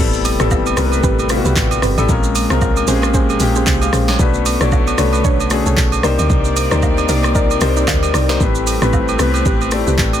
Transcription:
0.00 A1 C3 G3 A3 B3 C4 E4 A4, impact
0.13 shaker
0.25 open hi-hat, high agogo, shaker
0.40 A1 G3 B3 C4 E4 G4 A4 B4, cross-stick, shaker
0.51 kick, low woodblock, shaker
0.66 high agogo, shaker
0.77 C2 G3 B3 C4 E4 G4 A#4 B4, cross-stick, open hi-hat, shaker
0.85 B4
0.92 high agogo, shaker
1.03 A1 C4 G4 B4, kick, shaker
1.19 high agogo, shaker
1.29 G3 B3 C4 E4 F4, cross-stick, open hi-hat, shaker
1.38 F#4
1.45 C2 C4 G4 B4, shaker
1.56 A1, kick, clap, shaker
1.71 high agogo, shaker
1.82 G1 C4 G4 B4, cross-stick, open hi-hat, shaker
1.98 A1 G3 B3 C4 E4 A4, high agogo, shaker
2.09 A#1 A#2 G#3 A#3 C4 C#4 F4 A#4, kick, shaker
2.23 shaker
2.35 open hi-hat, high agogo, shaker
2.50 C2 G#3 C4 C#4 F4 G#4 A#4 C5, cross-stick, shaker
2.61 kick, low woodblock, shaker
2.77 high agogo, shaker
2.87 A#1 G#3 C4 C#4 F4 G4 G#4 C5, open hi-hat, shaker
2.95 G#4
3.02 cross-stick, high agogo, shaker
3.14 C#4 G#4 C5, kick, shaker
3.30 high agogo, shaker
3.40 A#1 G#3 C4 C#4 F4 G4, open hi-hat, shaker
3.55 C#4 G#4 C5, shaker
3.67 C2 C5, kick, clap, shaker
3.81 F5, high agogo, shaker
3.93 A#1 C#4 G#4 C5, cross-stick, open hi-hat, shaker
4.08 C#5, snare, high agogo, shaker
4.19 B1 D3 A3 B3 C#4 D4 F#4 B4, kick, shaker
4.34 shaker
4.46 open hi-hat, high agogo, shaker
4.61 B1 A3 D4 F#4 A4 C#5 D5, cross-stick, shaker
4.72 kick, low woodblock, shaker
4.87 high agogo, shaker
4.98 C2 A3 C#4 D4 F#4 A4 B4 C#5, cross-stick, open hi-hat, shaker
5.13 high agogo, shaker
5.24 B1 D4 A4 C#5, kick, shaker
5.40 high agogo, shaker
5.50 A3 C#4 D4 F#4 G#4, cross-stick, open hi-hat, shaker
5.66 C2 D4 A4 C#5, shaker
5.77 B1, kick, clap, shaker
5.92 high agogo, shaker
6.03 C2 C3 G3 A#3 C4 D4 D#4 G4 A#4 C5 D5, cross-stick, open hi-hat, shaker
6.19 D2, high agogo, shaker
6.30 C2, kick, shaker
6.45 shaker
6.56 open hi-hat, high agogo, shaker
6.71 D2 A#3 D4 D#4 G4 A#4 C5 D5, cross-stick, shaker
6.82 kick, low woodblock, shaker
6.98 high agogo, shaker
7.08 C2 A#3 D4 D#4 G4 A#4 D5, open hi-hat, shaker
7.23 cross-stick, high agogo, shaker
7.35 D#4 A#4 D5, kick, shaker
7.51 high agogo, shaker
7.61 C2 A#3 D4 D#4 G4 C5, cross-stick, open hi-hat, shaker
7.76 D#4 A#4 D5, shaker
7.87 D2, kick, clap, low woodblock, shaker
8.03 high agogo, shaker
8.14 C2 D#4 A#4 D5, cross-stick, open hi-hat, shaker
8.29 A#3 D4 D#4 G4 C5, snare, high agogo, shaker
8.40 A1 A3 C4 E4 G4 B4, kick, shaker
8.55 shaker
8.67 open hi-hat, high agogo, shaker
8.82 A1 A3 C4 E4 G4 B4, cross-stick, shaker
8.93 kick, low woodblock, shaker
9.08 high agogo, shaker
9.19 C2 A3 B3 C4 E4 G4 B4, cross-stick, open hi-hat, shaker
9.26 C4
9.34 high agogo, shaker
9.45 A1 C4 G4 B4, kick, shaker
9.61 high agogo, shaker
9.71 A3 C4 E4 G4 D5, cross-stick, open hi-hat, shaker
9.87 C2 C4 G4 B4, shaker
9.98 A1, kick, clap, shaker
10.13 high agogo, shaker

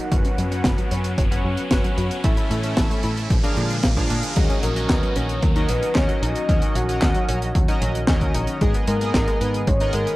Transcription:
Already playing: riser
0.11 F#1 F#3 B3 C#4 F#4 B4 F#5, kick, closed hi-hat
0.25 C#4, closed hi-hat
0.38 F#2 F#3, closed hi-hat
0.51 C#4 F#4 B4 F#5, closed hi-hat
0.64 F#1 F#4, kick, snare, closed hi-hat
0.78 F#3, closed hi-hat
0.91 F#2 C#4 F#4 B4 F#5, closed hi-hat
1.04 closed hi-hat
1.18 F#1 F#3, kick, closed hi-hat
1.31 C#4 F#4 B4 F#5, closed hi-hat
1.44 F#2 F#3
1.57 closed hi-hat
1.71 F#1 C#4 F#4 B4 F#5, kick, snare, closed hi-hat
1.84 F#3, closed hi-hat
1.97 F#2 F#4, closed hi-hat
2.11 closed hi-hat
2.24 A1 E3 A3 C#4 E4 A4 E5, kick, closed hi-hat
2.37 E4, closed hi-hat
2.51 A2 A3, closed hi-hat
2.63 C#4 E4 A4 E5, closed hi-hat
2.77 A1 A4, kick, snare, closed hi-hat
2.90 A3, closed hi-hat
3.03 A2 C#4 E4 A4 E5, closed hi-hat
3.17 closed hi-hat
3.30 A#1 D3 F3 G#3 A#3 F4, kick, closed hi-hat
3.43 D4 G#4 A#4 F5, closed hi-hat
3.57 A#2 F3, closed hi-hat
3.70 closed hi-hat
3.83 A#1 A#3, kick, snare, closed hi-hat
3.97 F3 D4 G#4 A#4 F5, kick, closed hi-hat
4.10 A#2 D4, closed hi-hat
4.23 closed hi-hat
4.36 D#2 D#3 F#3 C#4 F#4 G#4 A#4 D#5, kick, closed hi-hat, crash, downlifter
4.50 C#4, closed hi-hat
4.63 A#1 F#3 A#4, closed hi-hat
4.76 C#4 F#4 A#4 D#5, closed hi-hat
4.90 D#2 D#4 B4, kick, snare, clap, closed hi-hat
5.03 F#3, closed hi-hat
5.16 A#1 C#4 F#4 A#4 C#5 D#5, closed hi-hat
5.29 closed hi-hat
5.42 D#2 F#3 A#4, kick, closed hi-hat
5.56 C#4 D#4 F#4 A#4 D#5, closed hi-hat
5.69 A#1 F#3 B4, closed hi-hat
5.83 closed hi-hat
5.95 D#2 C#4 F#4 A#4 C#5 D#5, kick, snare, clap, closed hi-hat
6.09 F#3, closed hi-hat
6.22 A#1 D#4 D#5, closed hi-hat
6.36 closed hi-hat
6.49 D#2 F#3 C#4 F#4 A#4 D#5, kick, closed hi-hat
6.62 C#4, closed hi-hat
6.75 A#1 F#3 F#5, closed hi-hat
6.89 C#4 F#4 A#4 D#5, closed hi-hat
7.02 D#2 D#4, kick, snare, clap, closed hi-hat
7.14 F#3, closed hi-hat
7.28 A#1 C#4 F#4 A#4 D#5, closed hi-hat
7.42 closed hi-hat
7.55 D#2 F#3, kick, closed hi-hat
7.68 C#4 D#4 F#4 A#4 D#5, closed hi-hat
7.82 A#1 F#3, closed hi-hat
7.95 closed hi-hat
8.07 D#2 C#4 F#4 A#4 D#5, kick, snare, clap, closed hi-hat
8.21 F#3, kick, closed hi-hat
8.34 A#1 D#4, closed hi-hat
8.47 closed hi-hat
8.61 G#1 G#3 B3 G#4 A#4 D#5, kick, closed hi-hat
8.74 B3, closed hi-hat
8.88 G#2 G#3 A#4, closed hi-hat
9.01 B3 G#4 A#4 D#5, closed hi-hat
9.14 G#1 D#4, kick, snare, clap, closed hi-hat
9.28 G#3, closed hi-hat
9.41 G#2 B3 G#4 A#4 B4 D#5, closed hi-hat
9.54 closed hi-hat
9.67 G#1 G#3 C#5, kick, closed hi-hat
9.80 B3 D#4 G#4 A#4 D#5, closed hi-hat
9.93 G#2 G#3 A#4, closed hi-hat
10.07 closed hi-hat

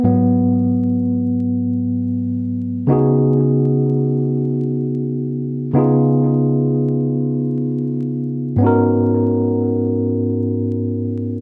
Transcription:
0.04 G#2 F#3 B3
2.87 C#3 B3 D#4 F#4
2.92 G#4
5.74 C#3 B3 D#4 F4
5.78 G#4
8.56 G#2 B3
8.61 C#4 D#4 F#4
8.66 A#4

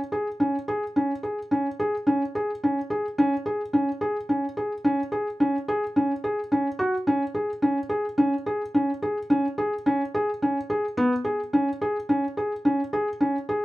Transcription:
0.12 G#4
0.40 C#4
0.68 G#4
0.96 C#4
1.23 G#4
1.51 C#4
1.80 G#4
2.07 C#4
2.35 G#4
2.64 C#4
2.90 G#4
3.18 C#4
3.46 G#4
3.73 C#4
4.01 G#4
4.29 C#4
4.57 G#4
4.84 C#4
5.12 G#4
5.40 C#4
5.68 G#4
5.96 C#4
6.24 G#4
6.52 C#4
6.79 F#4
7.07 C#4
7.35 G#4
7.62 C#4
7.89 G#4
8.18 C#4
8.46 G#4
8.74 C#4
9.02 G#4
9.30 C#4
9.58 G#4
9.86 C#4
10.14 G#4
10.42 C#4
10.70 G#4
10.97 B3
11.25 G#4
11.53 C#4
11.81 G#4
12.09 C#4
12.37 G#4
12.65 C#4
12.93 G#4
13.21 C#4
13.49 G#4

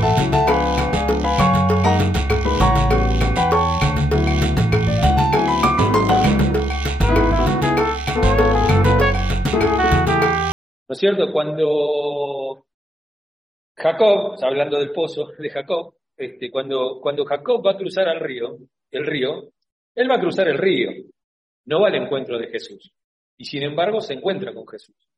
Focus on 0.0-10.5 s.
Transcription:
Already playing: A1
0.02 A4 E5 F#5 A5, high conga, low conga
0.17 C#2 F#3 C#4 E4, cowbell, high conga, low agogo, short guiro
0.32 A4 E5 F#5 A5, cowbell, high conga, short guiro
0.47 F3 B3 D4 B4 F5 G#5 B5, cowbell, high conga, low agogo, long guiro, claves
0.63 high conga
0.78 cowbell, high conga, low agogo, short guiro, claves
0.88 G5
0.93 C#2 G#4 D5 F5 G#5, low agogo, short guiro
1.08 F3 B3 D4, cowbell, high conga, long guiro
1.23 B4 F5 G#5 B5, high conga
1.38 F#2 C#5 F5 G#5 C#6, cowbell, high conga, low agogo, short guiro, claves
1.53 cowbell, high conga, short guiro
1.69 cowbell, low agogo, long guiro
1.84 G#3 A#3 D#4 A#4 D#5 F#5 A#5, low agogo, claves
2.00 cowbell, high conga, short guiro
2.14 C#2, cowbell, high conga, low agogo, short guiro
2.30 cowbell, high conga, low conga, low agogo, long guiro, claves
2.45 G#3 A#3 D#4 B4 B5, high conga
2.60 A1 C#5 F#5 A#5 C#6, cowbell, high conga, low timbale, low agogo, short guiro
2.75 cowbell, high conga, short guiro
2.90 G3 B3 C#4 F#4, cowbell, high conga, low agogo, long guiro, claves
3.06 high conga
3.21 cowbell, high conga, low agogo, short guiro, claves
3.36 E2 B4 F#5 G5 B5, high conga, low agogo, short guiro
3.51 C#5 G5 A5 C#6, cowbell, high conga, long guiro
3.67 high conga
3.81 D2, cowbell, high conga, low agogo, short guiro, claves
3.96 cowbell, high conga, short guiro
4.11 F#3 B3 E4, cowbell, high conga, low agogo, long guiro
4.27 low agogo, claves
4.42 cowbell, high conga, short guiro
4.57 A1, cowbell, high conga, low agogo, short guiro
4.72 cowbell, high conga, low conga, low agogo, long guiro, claves
4.87 D5, high conga, low conga
4.98 F5, high conga
5.03 D2 F#5, cowbell, low timbale, low agogo, short guiro
5.17 A5, cowbell, high conga, short guiro
5.32 F#3 B3 C4 E4 G#5, cowbell, high conga, low agogo, long guiro, claves
5.48 B5, high conga
5.63 D6, cowbell, high bongo, high conga, low agogo, short guiro, claves
5.78 G#1 B5, high conga, high timbale, low agogo, short guiro
5.93 F#3 C4 D#4 C6, cowbell, high bongo, high conga, long guiro
6.09 F#5, low bongo, high conga, high timbale
6.24 C#2, cowbell, high conga, low timbale, low agogo, short guiro, claves
6.39 cowbell, low bongo, high conga, low timbale, short guiro
6.54 cowbell, low agogo, long guiro
6.70 high conga, low agogo, claves
6.85 cowbell, high conga, short guiro
7.00 G#1 B4, cowbell, high conga, low agogo, short guiro
7.08 B3 D#4 E4
7.16 cowbell, high conga, low conga, low agogo, long guiro, claves
7.31 E4, high conga, low conga
7.38 B3 D#4 F#4
7.46 C#2 F#4, cowbell, high conga, low timbale, low agogo, short guiro
7.61 B3 D#4 E4 G#4, cowbell, high conga, short guiro
7.77 A4, cowbell, low agogo, long guiro, claves
7.93 high conga
8.07 cowbell, high conga, low agogo, short guiro, claves
8.15 B3 F4 A4
8.23 G#1 C#5, low agogo, short guiro
8.38 B3 F4 A4, cowbell, high conga, long guiro
8.53 G#4, high conga
8.61 B3 F4 A4
8.68 F#1 A4, cowbell, high conga, low timbale, low agogo, short guiro, claves
8.84 B3 F4 A4 B4, cowbell, high conga, short guiro
8.99 C#5, cowbell, low agogo, long guiro
9.14 high conga, low agogo, claves
9.30 cowbell, high conga, short guiro
9.45 C#2, cowbell, high conga, low agogo, short guiro
9.53 A3 E4 G#4
9.61 G#4, cowbell, high conga, low conga, low agogo, long guiro, claves
9.76 F#4, high conga
9.83 A3 E4 G#4
9.91 E2, cowbell, high conga, low agogo, short guiro
10.06 A3 E4 G4 G#4, cowbell, high conga, short guiro
10.22 cowbell, high conga, low agogo, long guiro, claves
10.37 high conga

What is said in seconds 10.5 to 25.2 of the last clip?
¿No es cierto? Cuando Jacob, hablando del pozo de Jacob, este, cuando, cuando Jacob va a cruzar al río, el río, él va a cruzar el río, no va al encuentro de Jesús. Y sin embargo se encuentra con Jesús,